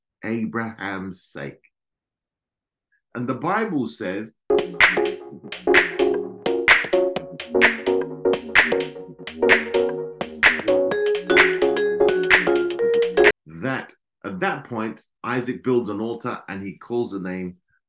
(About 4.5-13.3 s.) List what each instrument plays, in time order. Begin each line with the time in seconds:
4.59 wobble bass A#1, kick, open hi-hat
4.82 clap
4.97 wobble bass D#1, synth stab C#4 F4 F#4 G#4, kick
5.05 open hi-hat
5.29 wobble bass D#1
5.52 wobble bass A#1, open hi-hat
5.67 synth stab C#4 F4 F#4 G#4
5.76 clap
5.99 wobble bass D#1, synth stab C#4 F4 F#4 G#4, open hi-hat
6.14 cross-stick
6.46 synth stab C#4 F4 F#4 A#4, kick, open hi-hat
6.69 clap
6.84 kick
6.93 synth stab C#4 F4 F#4 C#5, open hi-hat
7.16 wobble bass G#1, kick
7.40 wobble bass D#2, open hi-hat
7.55 synth stab B3 C#4 F#4 A#4
7.63 clap
7.86 wobble bass G#1, synth stab B3 C#4 F#4 A#4, open hi-hat
8.01 cross-stick
8.25 synth stab B3 C#4 F#4 A#4
8.33 wobble bass D#2, kick, open hi-hat
8.57 clap
8.72 wobble bass G#1, synth stab B3 C#4 F#4 A#4, kick
8.80 open hi-hat
9.04 wobble bass G#1
9.27 wobble bass D#2, open hi-hat
9.42 synth stab B3 C#4 F#4 A#4
9.51 clap
9.74 wobble bass G#1, synth stab B3 C#4 F#4 A#4, open hi-hat
9.89 cross-stick
10.21 wobble bass D#2, kick, open hi-hat
10.44 clap
10.59 wobble bass G#2, kick
10.68 synth stab B3 C#4 F#4 C#5, open hi-hat
10.91 wobble bass D#1, vibraphone G#4, kick
11.06 closed hi-hat
11.15 wobble bass A#1, open hi-hat
11.30 synth stab C#4 F4 F#4 G#4, vibraphone F#4, closed hi-hat
11.38 clap
11.53 closed hi-hat
11.62 wobble bass D#1, synth stab C#4 F4 F#4 G#4, open hi-hat
11.77 vibraphone G#4, cross-stick, closed hi-hat
12.00 synth stab C#4 F4 F#4 G#4
12.08 wobble bass A#1, vibraphone F#4, kick, open hi-hat
12.23 closed hi-hat
12.32 clap
12.47 wobble bass D#1, synth stab C#4 F4 F#4 G#4, vibraphone F4, kick, closed hi-hat
12.55 open hi-hat
12.70 closed hi-hat
12.79 wobble bass D#1, vibraphone A#4
12.94 closed hi-hat
13.02 wobble bass A#1, open hi-hat
13.17 synth stab C#4 F4 F#4 G#4, vibraphone G#4, closed hi-hat
13.26 clap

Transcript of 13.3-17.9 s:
that at that point, Isaac builds an altar and he calls the name,